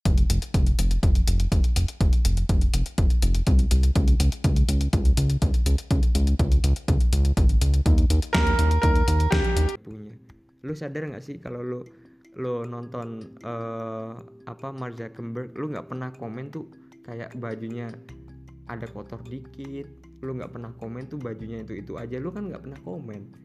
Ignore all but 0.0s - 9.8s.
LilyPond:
<<
  \new Staff \with { instrumentName = "Grand piano" } { \time 4/4 \key f \minor \tempo 4 = 123 r1 | r1 | r1 | r1 |
r4 bes'4 bes'4 g'4 | }
  \new Staff \with { instrumentName = "Analog synth bass" } { \clef bass \time 4/4 \key f \minor f,,8 f,,8 f,,8 f,,8 f,,8 f,,8 f,,8 f,,8 | f,,8 f,,8 f,,8 f,,8 f,,8 f,,8 c,8 c,8 | des,8 des,8 des,8 des,8 des,8 des,8 des,8 des,8 | des,8 des,8 des,8 des,8 des,8 des,8 aes,,8 des,8 |
ees,8 ees,8 ees,8 ees,8 ees,8 ees,8 ees,8 ees,8 | }
  \new DrumStaff \with { instrumentName = "Drums" } \drummode { \time 4/4 <hh bd>16 hh16 hh16 hh16 <hh bd>16 hh16 hh16 hh16 <hh bd>16 hh16 hh16 hh16 <hh bd>16 hh16 hh16 hh16 | <hh bd>16 hh16 hh16 hh16 <hh bd>16 hh16 hh16 hh16 <hh bd>16 hh16 hh16 hh16 <hh bd>16 hh16 hh16 hh16 | <hh bd>16 hh16 hh16 hh16 <hh bd>16 hh16 hh16 hh16 <hh bd>16 hh16 hh16 hh16 <hh bd>16 hh16 hh16 hh16 | <hh bd>16 hh16 hh16 hh16 <hh bd>16 hh16 hh16 hh16 <hh bd>16 hh16 hh16 hh16 <hh bd>16 hh16 hh16 hh16 |
<hh bd>16 hh16 hh16 hh16 <hh bd sn>16 hh16 hh16 hh16 <hh bd>16 hh16 hh16 hh16 <hh bd sn>16 hh16 hh16 hh16 | }
>>